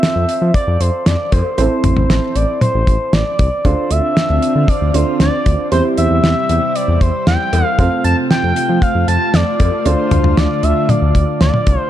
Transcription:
0.00 1.54 C4 medium
0.00 1.54 F4 medium
0.00 1.54 A4 medium
0.00 1.54 C5 medium
0.00 0.54 E5 loud
0.00 snare loud
0.00 closed hi-hat medium
0.16 0.25 F2 loud
0.29 closed hi-hat medium
0.42 0.51 F3 loud
0.54 0.82 D5 loud
0.54 kick loud
0.54 closed hi-hat medium
0.67 0.77 F2 loud
0.80 0.90 F2 loud
0.80 1.08 C5 medium
0.80 closed hi-hat medium
1.06 1.16 F2 loud
1.06 1.33 D5 loud
1.06 snare loud
1.06 closed hi-hat medium
1.32 1.42 F2 loud
1.32 2.37 C5 loud
1.32 kick loud
1.32 closed hi-hat medium
1.32 cowbell medium
1.58 1.68 A1 loud
1.58 3.61 C4 medium
1.58 3.61 E4 medium
1.58 3.61 A4 medium
1.58 3.61 C5 medium
1.58 closed hi-hat medium
1.84 1.94 A1 medium
1.84 closed hi-hat medium
1.84 mid tom loud
1.97 2.06 A1 loud
1.97 mid tom medium
2.10 2.19 A1 loud
2.10 snare loud
2.10 closed hi-hat medium
2.35 2.45 A1 loud
2.35 2.61 D5 medium
2.35 closed hi-hat medium
2.61 3.15 C5 loud
2.61 closed hi-hat medium
2.61 mid tom medium
2.74 2.84 A1 loud
2.87 2.97 A1 loud
2.87 kick medium
2.87 closed hi-hat medium
3.13 3.23 A1 loud
3.13 3.66 D5 loud
3.13 snare loud
3.13 closed hi-hat medium
3.39 3.49 C2 loud
3.39 kick loud
3.39 closed hi-hat medium
3.65 3.75 D2 loud
3.65 5.70 D3 medium
3.65 5.70 C4 medium
3.65 4.92 D4 medium
3.65 5.70 F4 medium
3.65 4.92 F4 medium
3.65 4.92 A4 medium
3.65 3.92 C5 loud
3.65 4.92 D5 medium
3.65 kick loud
3.65 closed hi-hat medium
3.91 4.00 D2 loud
3.91 4.70 E5 loud
3.91 closed hi-hat medium
4.17 snare loud
4.17 closed hi-hat medium
4.30 4.39 D2 loud
4.42 closed hi-hat medium
4.56 4.65 D3 loud
4.68 4.96 D5 loud
4.68 kick loud
4.68 closed hi-hat medium
4.81 4.91 D2 medium
4.94 5.04 D2 loud
4.94 5.72 D4 medium
4.94 5.72 F4 soft
4.94 5.72 A4 soft
4.94 5.19 C5 medium
4.94 5.72 D5 medium
4.94 closed hi-hat medium
5.20 5.30 D2 loud
5.20 5.68 D5 loud
5.20 snare loud
5.20 closed hi-hat medium
5.46 5.56 D2 medium
5.46 kick loud
5.46 closed hi-hat medium
5.72 5.82 E2 loud
5.72 9.82 C3 medium
5.72 7.77 G3 medium
5.72 7.75 C4 medium
5.72 7.75 E4 medium
5.72 7.77 E4 medium
5.72 7.75 G4 medium
5.72 5.83 C5 loud
5.72 7.75 C5 medium
5.72 closed hi-hat medium
5.98 6.07 E2 loud
5.98 6.77 E5 loud
5.98 closed hi-hat medium
6.11 6.20 E2 loud
6.24 6.33 E2 medium
6.24 snare loud
6.24 closed hi-hat medium
6.49 6.59 E2 loud
6.49 closed hi-hat medium
6.75 7.03 D5 loud
6.75 closed hi-hat medium
6.88 6.98 E2 loud
7.01 7.11 E2 loud
7.01 7.26 C5 loud
7.01 kick medium
7.01 closed hi-hat medium
7.27 7.37 E2 loud
7.27 7.65 G5 loud
7.27 snare loud
7.27 closed hi-hat medium
7.53 7.63 E2 loud
7.53 closed hi-hat medium
7.53 cowbell medium
7.65 7.79 F5 loud
7.79 7.88 F2 loud
7.79 11.89 A3 medium
7.79 9.82 C4 medium
7.79 11.88 F4 medium
7.79 9.82 F4 medium
7.79 9.82 A4 medium
7.79 9.82 C5 medium
7.79 8.04 F5 loud
7.79 kick loud
7.79 closed hi-hat medium
8.04 8.14 F2 loud
8.04 8.16 A5 loud
8.04 closed hi-hat medium
8.30 8.84 G5 loud
8.30 snare loud
8.30 closed hi-hat medium
8.43 8.53 F2 loud
8.56 closed hi-hat medium
8.69 8.79 F3 loud
8.82 9.07 F5 loud
8.82 kick loud
8.82 closed hi-hat medium
8.95 9.05 F2 loud
9.08 9.18 F2 loud
9.08 9.35 A5 loud
9.08 closed hi-hat medium
9.34 9.44 F2 loud
9.34 9.87 D5 loud
9.34 snare loud
9.34 closed hi-hat medium
9.60 9.70 F2 loud
9.60 kick loud
9.60 closed hi-hat medium
9.60 cowbell medium
9.86 9.95 D2 loud
9.86 11.90 D3 medium
9.86 11.88 D4 medium
9.86 11.88 F4 medium
9.86 11.88 A4 medium
9.86 10.39 C5 loud
9.86 11.88 D5 medium
9.86 closed hi-hat medium
10.11 10.21 D2 loud
10.11 closed hi-hat medium
10.11 mid tom loud
10.24 10.34 D2 medium
10.24 mid tom medium
10.37 10.47 D2 loud
10.37 10.65 D5 loud
10.37 snare loud
10.37 closed hi-hat medium
10.63 10.73 D2 loud
10.63 10.91 E5 loud
10.63 closed hi-hat medium
10.89 11.40 D5 medium
10.89 closed hi-hat medium
10.89 mid tom medium
11.02 11.12 D2 loud
11.15 11.25 D2 loud
11.15 kick medium
11.15 closed hi-hat medium
11.41 11.51 D2 loud
11.41 11.79 D5 loud
11.41 snare loud
11.41 closed hi-hat medium
11.54 mid tom medium
11.67 11.77 C2 loud
11.67 kick loud
11.67 closed hi-hat medium
11.79 11.90 C5 loud

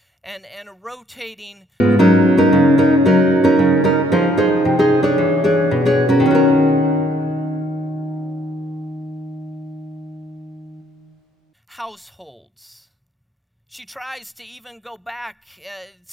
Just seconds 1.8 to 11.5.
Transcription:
1.80 1.96 G#2 medium
1.80 1.94 G#3 medium
1.80 1.94 B3 medium
1.80 1.95 F4 medium
1.99 2.50 F#3 medium
1.99 2.35 C#4 medium
1.99 2.35 D#4 medium
1.99 2.35 A#4 medium
2.37 2.74 C#4 medium
2.37 2.74 D#4 medium
2.37 2.74 A#4 medium
2.53 3.03 C#3 medium
2.78 2.94 C#4 medium
2.78 2.94 D#4 medium
2.78 2.94 A#4 medium
3.05 3.56 F#3 medium
3.05 3.41 C#4 medium
3.05 3.41 D#4 medium
3.05 3.42 A#4 medium
3.44 3.80 C#4 medium
3.44 3.80 D#4 medium
3.44 3.80 A#4 medium
3.59 4.09 C#3 medium
3.84 4.00 C#4 soft
3.84 4.00 D#4 medium
3.84 4.01 A#4 medium
4.12 4.62 F3 medium
4.12 4.27 D#4 medium
4.12 4.27 G#4 medium
4.12 4.28 C5 medium
4.37 4.73 D#4 medium
4.37 4.74 G#4 medium
4.37 4.74 C5 medium
4.65 5.16 C3 medium
4.79 5.01 D#4 medium
4.79 5.01 G#4 medium
4.79 5.01 C5 medium
5.03 5.39 D4 medium
5.03 5.40 G#4 medium
5.03 5.40 C#5 medium
5.18 5.69 E3 medium
5.44 5.80 D4 soft
5.44 5.80 G#4 soft
5.44 5.80 C#5 medium
5.71 6.22 B2 medium
5.85 6.07 D4 medium
5.85 6.07 G#4 soft
5.85 6.08 C#5 medium
6.09 6.25 C#4 medium
6.09 6.29 F#4 soft
6.09 6.34 A#4 medium
6.20 10.79 D#3 medium
6.26 10.85 C#4 medium
6.31 10.90 F#4 medium
6.35 10.94 A#4 medium

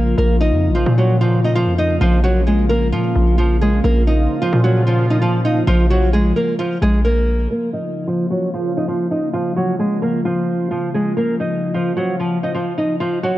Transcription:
0.00 0.15 A#1 loud
0.00 7.47 C#3 medium
0.00 3.80 F3 medium
0.00 0.14 A#3 medium
0.00 0.15 A#3 medium
0.00 3.80 F4 loud
0.00 0.15 A#4 medium
0.18 0.54 A#1 loud
0.18 7.47 A#3 medium
0.18 0.36 A#3 medium
0.18 0.35 A#4 medium
0.41 0.73 D#4 medium
0.41 0.73 D#5 medium
0.52 0.71 F2 loud
0.69 0.86 A#1 loud
0.75 0.92 F3 medium
0.75 0.92 F4 medium
0.86 1.68 A#2 loud
0.98 1.16 F#3 medium
0.98 1.15 F#4 medium
1.21 1.39 F3 medium
1.21 1.38 F4 medium
1.44 1.53 D#4 medium
1.44 1.53 D#5 medium
1.55 1.73 F3 medium
1.55 1.72 F4 medium
1.67 1.99 F2 loud
1.78 1.95 D#4 medium
1.78 1.96 D#5 medium
2.01 2.94 A#1 loud
2.01 2.19 F3 medium
2.01 2.18 F4 loud
2.24 2.41 F#3 medium
2.24 2.41 F#4 medium
2.47 2.64 G#3 medium
2.47 2.64 G#4 medium
2.69 2.87 A#3 medium
2.69 2.87 A#4 loud
2.92 3.14 A#2 medium
2.92 3.36 F3 medium
2.92 3.36 F4 loud
3.15 3.81 A#1 loud
3.38 3.56 F3 medium
3.38 3.55 F4 medium
3.61 3.79 G#3 medium
3.61 3.79 G#4 medium
3.84 4.28 A#1 loud
3.84 7.47 F3 medium
3.84 4.02 A#3 medium
3.84 7.47 F4 medium
3.84 4.01 A#4 medium
4.07 4.39 D#4 medium
4.07 4.40 D#5 medium
4.42 4.59 F3 medium
4.42 4.59 F4 medium
4.53 5.63 A#2 loud
4.64 4.82 F#3 medium
4.64 4.81 F#4 medium
4.87 5.05 F3 medium
4.87 5.04 F4 medium
5.10 5.19 D#4 medium
5.10 5.19 D#5 medium
5.22 5.39 F3 medium
5.22 5.39 F4 medium
5.45 5.62 D#4 medium
5.45 5.62 D#5 medium
5.67 6.33 A#1 loud
5.67 5.85 F3 medium
5.67 5.84 F4 loud
5.90 6.08 F#3 medium
5.90 6.07 F#4 medium
6.13 6.31 G#3 medium
6.13 6.30 G#4 medium
6.36 6.54 A#3 medium
6.36 6.53 A#4 medium
6.59 6.77 F3 medium
6.59 6.76 F4 loud
6.82 7.48 A#1 loud
6.82 7.00 G#3 medium
6.82 6.99 G#4 loud
7.05 7.48 A#3 medium
7.05 7.48 A#4 medium
7.50 13.37 C#3 medium
7.50 11.13 F3 medium
7.50 13.37 A#3 medium
7.50 7.68 A#3 medium
7.50 13.37 F4 medium
7.50 7.68 A#4 medium
7.73 8.06 D#4 medium
7.73 8.06 D#5 medium
8.07 8.25 F3 medium
8.07 8.25 F4 medium
8.31 8.48 F#3 medium
8.31 8.48 F#4 medium
8.54 8.71 F3 medium
8.54 8.71 F4 medium
8.77 8.85 D#4 medium
8.77 8.86 D#5 medium
8.88 9.06 F3 medium
8.88 9.05 F4 medium
9.11 9.28 D#4 medium
9.11 9.29 D#5 medium
9.33 9.51 F3 medium
9.33 9.51 F4 medium
9.56 9.74 F#3 medium
9.56 9.74 F#4 medium
9.79 9.97 G#3 medium
9.79 9.97 G#4 medium
10.02 10.20 A#3 medium
10.02 10.19 A#4 medium
10.25 10.69 F3 medium
10.25 10.68 F4 medium
10.71 10.89 F3 medium
10.71 10.88 F4 medium
10.94 11.12 G#3 medium
10.94 11.11 G#4 medium
11.17 13.37 F3 medium
11.17 11.35 A#3 medium
11.17 11.34 A#4 medium
11.40 11.72 D#4 medium
11.40 11.73 D#5 medium
11.74 11.92 F3 medium
11.74 11.91 F4 medium
11.97 12.15 F#3 medium
11.97 12.14 F#4 medium
12.20 12.37 F3 medium
12.20 12.37 F4 medium
12.43 12.52 D#4 medium
12.43 12.52 D#5 medium
12.54 12.72 F3 medium
12.54 12.72 F4 medium
12.78 12.95 D#4 medium
12.78 12.95 D#5 medium
13.00 13.18 F3 medium
13.00 13.17 F4 loud
13.23 13.37 F#3 medium
13.23 13.37 F#4 medium

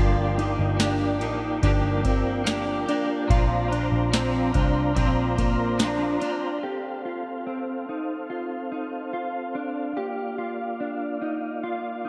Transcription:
0.00 0.56 G1 loud
0.00 0.37 G2 medium
0.00 0.37 D3 medium
0.00 0.38 F3 medium
0.00 0.38 A#3 medium
0.00 0.36 D4 medium
0.00 0.38 F4 medium
0.00 6.59 F4 medium
0.00 0.34 G4 medium
0.00 3.26 A#4 medium
0.00 6.59 D5 medium
0.00 3.26 G5 medium
0.35 0.79 D4 medium
0.35 0.79 D#4 medium
0.35 0.78 G4 medium
0.35 ride soft
0.39 0.75 F3 soft
0.39 0.78 A#3 soft
0.59 1.22 G1 medium
0.77 1.20 F3 medium
0.77 1.21 A#3 medium
0.77 1.21 D4 medium
0.77 snare loud
0.77 ride medium
0.77 tambourine medium
0.81 1.20 D4 medium
0.81 1.18 G4 medium
1.19 1.61 A1 medium
1.19 1.63 D4 medium
1.19 1.63 D#4 medium
1.19 1.62 G4 medium
1.19 ride soft
1.23 1.62 F3 soft
1.23 1.63 A#3 medium
1.62 2.84 G1 loud
1.62 2.04 G2 medium
1.62 2.05 D3 medium
1.62 2.05 F3 medium
1.62 2.05 A#3 medium
1.62 2.05 D4 medium
1.62 2.04 D4 medium
1.62 2.02 G4 medium
1.62 kick medium
1.62 ride medium
2.03 2.45 A#3 medium
2.03 2.46 C4 medium
2.03 2.47 D4 medium
2.03 2.46 G4 medium
2.03 kick medium
2.03 ride soft
2.09 2.43 F3 medium
2.44 2.87 F3 medium
2.44 2.88 A#3 medium
2.44 2.87 D4 medium
2.44 snare loud
2.44 ride medium
2.44 tambourine medium
2.48 2.87 D4 medium
2.48 2.85 G4 medium
2.86 3.29 D4 soft
2.86 3.30 D4 medium
2.86 3.29 G4 medium
2.86 ride soft
2.90 3.27 F3 soft
2.90 3.29 A#3 medium
3.27 3.89 A#1 loud
3.27 3.70 A#2 medium
3.27 3.71 F3 medium
3.27 3.71 C4 medium
3.27 3.70 D4 loud
3.27 3.72 F4 medium
3.27 6.59 C5 medium
3.27 6.59 A#5 medium
3.27 kick loud
3.27 ride medium
3.32 3.67 F4 medium
3.68 4.13 D4 medium
3.68 4.11 F4 medium
3.73 4.13 C4 medium
3.73 ride soft
3.92 4.51 A#1 medium
4.12 4.54 F3 medium
4.12 4.54 C4 medium
4.12 4.55 C4 medium
4.12 snare loud
4.12 ride medium
4.12 tambourine medium
4.16 4.55 D4 medium
4.16 4.51 F4 medium
4.52 4.94 C2 medium
4.52 4.96 D4 medium
4.52 4.97 D4 medium
4.52 4.95 F4 medium
4.52 kick medium
4.52 ride soft
4.58 4.96 C4 medium
4.95 6.17 A#1 loud
4.95 5.37 A#2 medium
4.95 5.38 F3 medium
4.95 5.38 C4 medium
4.95 5.38 D4 medium
4.95 kick medium
4.95 ride medium
4.99 5.34 F4 medium
5.36 5.80 A#3 medium
5.36 5.80 D4 medium
5.36 5.78 F4 medium
5.36 kick medium
5.36 ride soft
5.42 5.79 C4 soft
5.78 6.20 F3 medium
5.78 6.22 C4 medium
5.78 6.21 D4 medium
5.78 snare medium
5.78 ride medium
5.78 tambourine medium
5.82 6.22 D4 medium
5.82 6.19 F4 medium
6.20 6.63 D4 medium
6.20 6.64 D4 soft
6.20 6.62 F4 medium
6.20 ride soft
6.26 6.65 C4 soft
6.63 9.93 C4 medium
6.63 7.05 G4 medium
6.63 9.93 A4 soft
6.63 9.93 C5 medium
6.63 12.09 F5 medium
7.05 7.47 F4 medium
7.47 7.88 C4 medium
7.89 8.30 D#4 medium
8.30 8.71 F4 medium
8.72 9.13 D#4 medium
9.13 9.55 F4 medium
9.55 9.96 D4 medium
9.97 12.09 A#3 medium
9.97 12.09 F4 medium
9.97 10.38 G4 medium
9.97 12.09 D5 soft
10.38 10.80 F4 medium
10.80 11.21 D4 medium
11.22 11.63 D#4 medium
11.63 12.05 F4 medium
12.05 12.09 D#4 medium

